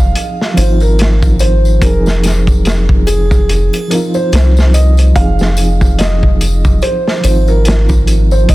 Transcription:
0.00 0.12 F1 medium
0.00 0.51 F3 medium
0.00 0.52 C4 medium
0.00 0.54 D#4 medium
0.00 0.55 G#4 medium
0.00 0.60 F5 loud
0.15 closed hi-hat medium
0.15 tambourine soft
0.41 snare soft
0.54 1.78 G#1 loud
0.54 1.76 F3 medium
0.54 1.77 C4 medium
0.54 0.81 C5 medium
0.54 closed hi-hat medium
0.54 tambourine medium
0.54 triangle medium
0.59 1.78 D#4 medium
0.59 1.80 F4 medium
0.80 1.42 A#4 medium
0.80 tambourine soft
0.99 snare loud
0.99 closed hi-hat medium
0.99 tambourine soft
1.23 kick medium
1.23 tambourine soft
1.39 1.83 C5 medium
1.39 closed hi-hat medium
1.39 tambourine medium
1.65 tambourine soft
1.79 3.45 F1 medium
1.79 3.84 F3 medium
1.79 3.86 C4 medium
1.79 3.11 A#4 loud
1.79 kick loud
1.79 closed hi-hat medium
1.79 tambourine medium
1.84 3.87 D#4 medium
1.84 3.88 G#4 medium
2.06 snare soft
2.06 tambourine soft
2.23 snare soft
2.23 closed hi-hat medium
2.23 tambourine medium
2.47 kick medium
2.47 tambourine soft
2.65 snare loud
2.65 closed hi-hat medium
2.65 tambourine soft
2.89 kick medium
3.07 3.93 G#4 medium
3.07 closed hi-hat medium
3.07 tambourine medium
3.07 triangle medium
3.31 kick medium
3.31 tambourine soft
3.49 3.70 F1 medium
3.49 closed hi-hat medium
3.49 tambourine soft
3.73 closed hi-hat soft
3.73 triangle medium
3.87 5.10 F3 medium
3.87 5.11 C4 medium
3.87 3.96 A#4 medium
3.87 closed hi-hat medium
3.87 tambourine medium
3.92 5.12 D#4 medium
3.92 5.13 F4 loud
4.14 4.76 C5 medium
4.14 tambourine soft
4.32 5.12 C2 medium
4.32 snare loud
4.32 closed hi-hat medium
4.32 tambourine soft
4.57 snare medium
4.57 tambourine soft
4.74 5.17 D#5 medium
4.74 closed hi-hat medium
4.74 tambourine medium
4.97 closed hi-hat soft
4.97 tambourine soft
5.13 6.79 F1 medium
5.13 7.18 F3 medium
5.13 7.19 C4 medium
5.13 6.01 F5 loud
5.13 kick loud
5.13 closed hi-hat medium
5.13 tambourine soft
5.18 7.20 D#4 medium
5.18 7.22 G#4 medium
5.39 snare medium
5.39 tambourine soft
5.57 closed hi-hat medium
5.57 tambourine medium
5.81 kick medium
5.81 tambourine soft
5.99 6.85 D#5 medium
5.99 snare loud
5.99 closed hi-hat medium
5.99 tambourine soft
6.23 kick medium
6.41 closed hi-hat medium
6.41 tambourine medium
6.65 kick medium
6.65 tambourine soft
6.82 7.21 C5 medium
6.82 closed hi-hat medium
6.82 tambourine soft
7.08 snare soft
7.21 8.45 G#1 medium
7.21 8.43 F3 medium
7.21 8.44 C4 medium
7.21 7.48 C5 medium
7.21 closed hi-hat medium
7.21 tambourine medium
7.21 triangle medium
7.26 8.45 D#4 medium
7.26 8.47 F4 medium
7.48 8.34 A#4 medium
7.48 tambourine soft
7.65 snare loud
7.65 closed hi-hat medium
7.65 tambourine soft
7.89 kick medium
7.89 tambourine soft
8.07 closed hi-hat medium
8.07 tambourine medium
8.31 8.48 C5 medium
8.31 tambourine soft
8.46 8.54 F1 medium
8.46 8.54 F3 medium
8.46 8.54 C4 medium
8.46 8.54 D#5 medium
8.46 kick loud
8.46 closed hi-hat medium
8.46 tambourine medium

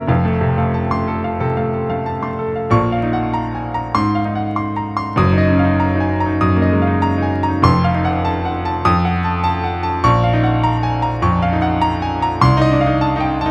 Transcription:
0.00 0.11 F#3 medium
0.00 0.11 A#3 medium
0.00 0.12 A#4 medium
0.00 0.12 E5 medium
0.00 0.11 A#5 medium
0.00 0.11 E6 loud
0.07 1.37 F1 medium
0.07 1.37 F2 medium
0.07 0.35 F5 medium
0.25 0.51 A3 medium
0.25 0.51 A4 medium
0.41 0.68 C3 medium
0.58 0.85 A3 medium
0.58 0.85 F5 medium
0.74 1.01 A5 medium
0.91 1.18 A3 medium
0.91 1.18 C6 medium
1.08 1.34 A4 medium
1.24 1.51 F5 medium
1.40 1.67 C3 medium
1.40 1.67 A4 medium
1.57 1.84 A3 medium
1.57 1.84 F5 medium
1.73 2.00 A4 medium
1.90 2.17 A3 medium
1.90 2.16 F5 medium
2.06 2.33 A5 medium
2.22 2.49 A3 medium
2.22 2.50 C6 medium
2.39 2.66 A4 medium
2.56 2.72 F5 medium
2.70 3.90 A#1 medium
2.70 3.91 A#2 medium
2.70 3.05 C#6 loud
2.92 3.26 F5 medium
3.03 3.19 D#4 medium
3.13 3.34 F#5 medium
3.34 3.66 A#5 medium
3.55 3.75 G#5 medium
3.74 3.95 A#5 medium
3.95 5.14 G#2 loud
3.95 4.27 C6 loud
4.15 4.48 F5 medium
4.25 4.41 D#4 medium
4.35 4.56 F#5 medium
4.56 4.89 C6 medium
4.76 4.97 A#5 medium
4.97 5.17 C6 medium
5.16 6.37 F#1 medium
5.16 6.37 F#2 loud
5.16 5.50 D#6 loud
5.33 5.58 D#4 medium
5.38 5.71 D#5 medium
5.48 5.64 C#4 medium
5.59 5.80 F5 medium
5.64 5.89 D#4 medium
5.80 6.13 A#5 medium
5.95 6.20 D#4 medium
6.00 6.21 G#5 medium
6.20 6.53 A#5 medium
6.26 6.51 D#4 medium
6.41 7.59 F#2 medium
6.41 6.74 D#6 loud
6.56 6.81 A#3 medium
6.62 6.94 D#5 medium
6.72 6.87 G#3 medium
6.82 7.02 F5 medium
6.87 7.11 D#4 medium
7.02 7.34 A#5 medium
7.18 7.42 D#4 medium
7.22 7.43 G#5 medium
7.43 7.63 A#5 medium
7.48 7.63 D#4 medium
7.62 8.80 F1 loud
7.62 8.81 F2 loud
7.62 7.96 C6 loud
7.84 8.17 F5 medium
7.94 8.09 D#4 medium
8.05 8.25 F#5 medium
8.25 8.56 A5 medium
8.45 8.65 F#5 medium
8.65 8.85 A5 medium
8.85 10.00 F2 loud
8.85 9.17 D#6 loud
9.05 9.36 F#5 medium
9.24 9.42 A5 medium
9.44 9.75 A5 loud
9.64 9.83 F#5 medium
9.83 10.03 A5 medium
10.04 11.19 A#1 loud
10.04 10.36 C#6 loud
10.24 10.55 F5 medium
10.33 10.48 D#4 medium
10.43 10.63 F#5 medium
10.63 10.95 A#5 loud
10.83 11.02 G#5 medium
11.02 11.34 A#5 medium
11.22 11.46 F2 loud
11.22 11.54 C#6 loud
11.42 11.74 F5 loud
11.53 11.67 D#4 medium
11.62 11.82 F#5 medium
11.82 12.14 A#5 loud
12.02 12.22 G#5 medium
12.22 12.42 A#5 loud
12.41 13.51 C2 loud
12.41 12.73 C6 loud
12.57 12.80 D#4 loud
12.61 12.93 D#5 loud
12.72 12.86 D4 medium
12.81 13.00 F5 medium
12.86 13.10 D#4 medium
13.01 13.32 A5 loud
13.16 13.39 D#4 medium
13.20 13.40 G5 medium
13.41 13.51 A5 loud
13.46 13.51 D#4 medium

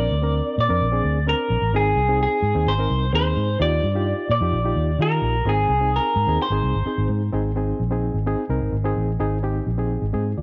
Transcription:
0.00 0.14 C4 medium
0.00 0.14 D4 medium
0.00 0.14 A#4 medium
0.00 0.55 D5 loud
0.11 0.40 D2 medium
0.22 0.57 C4 medium
0.22 0.57 D4 medium
0.22 0.57 A#4 medium
0.58 0.67 A#2 medium
0.58 1.29 D5 medium
0.69 0.79 F2 loud
0.69 0.86 C4 medium
0.69 0.86 D4 medium
0.69 0.87 A#4 medium
0.81 1.00 A#1 medium
0.92 1.18 C4 medium
0.92 1.18 D4 medium
0.92 1.18 G#4 medium
1.04 1.33 D2 medium
1.26 1.61 C4 medium
1.26 1.61 D4 medium
1.26 1.62 A#4 medium
1.26 1.76 A#4 medium
1.50 1.60 A#1 medium
1.62 1.72 A1 medium
1.73 1.92 G#1 loud
1.73 2.00 C4 medium
1.73 2.00 D#4 medium
1.73 2.00 G#4 medium
1.73 2.21 G#4 medium
1.96 2.25 C2 loud
2.09 2.43 C4 medium
2.09 2.43 D#4 medium
2.09 2.43 G#4 medium
2.23 2.69 G#4 loud
2.42 2.53 G#2 medium
2.55 2.65 D#2 medium
2.55 2.72 C4 medium
2.55 2.73 D#4 medium
2.55 2.73 G#4 medium
2.66 2.86 G#1 medium
2.66 3.14 C5 medium
2.78 3.04 C4 medium
2.78 3.05 D#4 medium
2.78 3.05 A#4 medium
2.90 3.09 C2 medium
3.13 3.32 D#2 loud
3.13 3.48 C4 medium
3.13 3.48 D#4 medium
3.13 3.48 G#4 medium
3.13 3.58 C5 medium
3.36 3.56 G#2 medium
3.60 3.79 D#2 loud
3.60 3.86 D#4 medium
3.60 3.86 F4 medium
3.60 3.86 G4 medium
3.60 4.30 D5 loud
3.83 4.12 G2 medium
3.95 4.29 D#4 medium
3.95 4.29 F4 medium
3.95 4.30 G4 medium
4.29 4.39 A#2 medium
4.29 5.02 D5 loud
4.41 4.51 F2 loud
4.41 4.59 D#4 medium
4.41 4.59 F4 medium
4.41 4.59 G4 medium
4.52 4.72 A#1 medium
4.64 4.90 D#4 medium
4.64 4.91 F4 medium
4.64 4.91 G4 medium
4.75 4.95 D#2 medium
4.99 5.19 D#3 loud
4.99 5.34 D#4 medium
4.99 5.34 F4 medium
4.99 5.35 G4 medium
4.99 5.49 A#4 medium
5.22 5.42 A#1 loud
5.45 5.65 G#1 loud
5.45 5.72 C4 medium
5.45 5.72 D#4 medium
5.45 5.72 G#4 medium
5.49 5.96 G#4 medium
5.68 5.98 C2 medium
5.80 6.15 C4 medium
5.80 6.16 D#4 medium
5.80 6.16 G#4 medium
5.96 6.38 A#4 medium
6.16 6.26 G#2 medium
6.27 6.37 D#2 medium
6.27 6.45 C4 medium
6.27 6.45 D#4 medium
6.27 6.46 G#4 medium
6.42 7.07 C5 medium
6.50 6.60 G#1 medium
6.50 6.77 C4 medium
6.50 6.77 D#4 medium
6.50 6.78 G#4 medium
6.62 6.72 C2 medium
6.74 6.84 G#1 medium
6.86 7.21 C4 medium
6.86 7.21 D#4 medium
6.86 7.21 G#4 medium
6.86 muted fingered electric bass stroke soft
6.98 7.08 G#1 medium
7.09 7.29 G#2 loud
7.33 7.72 G#1 loud
7.33 7.50 C4 medium
7.33 7.50 D#4 medium
7.33 7.51 G#4 medium
7.56 7.82 C4 medium
7.56 7.82 D#4 medium
7.56 7.83 G#4 medium
7.80 8.09 A#1 medium
7.91 8.17 C4 medium
7.91 8.17 D#4 medium
7.91 8.18 G#4 medium
8.14 8.34 G#1 medium
8.26 8.44 C4 medium
8.26 8.44 D#4 medium
8.26 8.44 G#4 loud
8.49 8.59 C2 medium
8.49 8.76 C4 medium
8.49 8.76 D#4 medium
8.49 8.76 A#4 medium
8.61 8.71 G#1 medium
8.72 8.92 G#1 loud
8.84 9.11 C4 medium
8.84 9.11 D#4 medium
8.84 9.11 G#4 loud
8.96 9.16 A1 medium
9.19 9.59 G#1 loud
9.19 9.37 C4 medium
9.19 9.37 D#4 medium
9.19 9.38 G#4 loud
9.43 9.69 C4 medium
9.43 9.69 D#4 medium
9.43 9.70 G4 medium
9.67 9.96 A#1 medium
9.78 10.04 C4 medium
9.78 10.04 D#4 medium
9.78 10.05 G#4 medium
10.02 10.12 G#1 medium
10.13 10.33 G#2 medium
10.13 10.31 C4 medium
10.13 10.31 D#4 medium
10.13 10.31 G#4 loud
10.38 10.43 D#2 medium
10.38 10.43 F4 soft
10.38 10.43 D5 medium

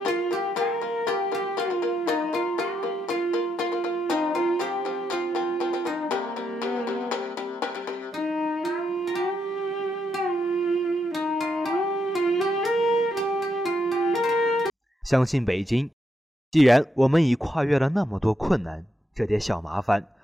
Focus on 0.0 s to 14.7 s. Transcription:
0.00 0.32 G4 medium
0.00 0.16 A#4 medium
0.05 0.26 A#3 medium
0.05 0.26 F4 loud
0.05 1.59 F4 medium
0.05 0.35 F4 medium
0.31 0.52 A#3 medium
0.31 0.52 F4 medium
0.31 1.08 G4 medium
0.31 0.58 G4 medium
0.56 0.77 A#3 medium
0.56 0.77 F4 medium
0.56 2.69 A#4 medium
0.56 1.10 A#4 medium
0.81 1.02 A#3 medium
0.81 1.02 F4 medium
1.07 1.27 A#3 medium
1.07 1.28 F4 loud
1.07 1.34 G4 medium
1.07 1.60 G4 medium
1.32 1.53 A#3 medium
1.32 1.53 F4 medium
1.32 2.59 G4 medium
1.57 1.68 A#3 medium
1.57 1.68 F4 medium
1.57 2.09 F4 medium
1.57 2.34 F4 medium
1.70 1.81 A#3 medium
1.70 1.81 F4 medium
1.82 2.03 A#3 medium
1.82 2.03 F4 medium
2.07 2.28 A#3 loud
2.07 2.36 D#4 medium
2.07 4.09 D#4 medium
2.07 2.29 F4 medium
2.33 2.54 A#3 medium
2.33 2.54 F4 medium
2.33 3.10 F4 medium
2.33 2.61 F4 medium
2.58 2.79 A#3 medium
2.58 2.79 F4 loud
2.58 4.61 G4 medium
2.58 3.10 G4 medium
2.83 3.04 A#3 medium
2.83 3.04 F4 medium
3.08 3.29 A#3 medium
3.08 3.30 F4 medium
3.08 3.59 F4 medium
3.08 3.57 F4 medium
3.33 3.54 A#3 medium
3.33 3.55 F4 medium
3.59 3.70 A#3 medium
3.59 4.34 F4 medium
3.59 3.70 F4 medium
3.59 4.13 F4 medium
3.72 3.83 A#3 medium
3.72 3.83 F4 medium
3.84 4.05 A#3 medium
3.84 4.05 F4 medium
4.10 4.30 F3 medium
4.10 4.30 C4 medium
4.10 5.86 D#4 medium
4.10 4.36 D#4 medium
4.35 4.56 F3 medium
4.35 4.56 C4 medium
4.35 5.12 F4 medium
4.35 4.63 F4 medium
4.59 4.81 F3 medium
4.59 4.81 C4 medium
4.59 6.96 G4 medium
4.59 5.14 G4 medium
4.85 5.06 F3 medium
4.85 5.06 C4 medium
5.10 5.31 F3 loud
5.10 5.31 C4 medium
5.10 7.64 F4 medium
5.10 5.90 F4 medium
5.35 5.56 F3 medium
5.35 5.56 C4 medium
5.60 5.71 F3 medium
5.60 5.72 C4 medium
5.73 5.84 F3 medium
5.73 5.84 C4 medium
5.85 6.07 F3 medium
5.85 6.07 C4 medium
5.85 8.14 D#4 medium
5.85 6.13 D#4 medium
6.11 6.32 C3 loud
6.11 6.32 G3 loud
6.11 9.33 A#3 medium
6.11 6.66 A#3 medium
6.36 6.57 C3 medium
6.36 6.57 G3 medium
6.62 6.83 C3 loud
6.62 6.83 G3 medium
6.66 6.80 B3 medium
6.80 6.95 A#3 medium
6.87 7.08 C3 medium
6.87 7.08 G3 medium
6.95 7.09 B3 medium
7.09 7.32 C3 loud
7.09 7.33 G3 loud
7.09 7.60 A#3 medium
7.37 7.58 C3 medium
7.37 7.58 G3 medium
7.62 7.73 C3 loud
7.62 7.73 G3 loud
7.75 7.86 C3 medium
7.75 7.86 G3 medium
7.87 8.08 C3 medium
7.87 8.08 G3 medium
8.13 8.65 D#4 medium
8.13 10.84 D#4 medium
8.63 9.16 F4 medium
8.63 10.14 F4 medium
9.07 11.19 A#4 medium
9.14 10.15 G4 medium
9.14 11.50 G4 medium
10.14 11.14 F4 medium
10.14 11.40 F4 medium
11.14 11.66 D#4 medium
11.14 13.85 D#4 medium
11.40 12.15 F4 medium
11.65 12.16 G4 medium
11.65 12.41 G4 medium
12.15 12.42 F4 loud
12.15 13.65 F4 medium
12.40 12.66 G4 loud
12.40 13.17 G4 medium
12.65 13.14 A#4 loud
12.65 14.15 A#4 loud
13.15 13.66 G4 loud
13.15 13.42 G4 medium
13.42 13.91 G4 medium
13.65 14.16 F4 loud
13.65 14.70 F4 medium
13.91 14.65 G4 medium
14.14 14.66 A#4 loud
14.14 14.29 A#4 medium
14.24 14.70 C5 medium
14.29 14.59 A#4 medium
14.59 14.70 A#4 medium
14.65 14.70 G4 medium

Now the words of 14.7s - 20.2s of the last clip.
相信北京，既然我们已跨越了那么多困难，这点小麻烦，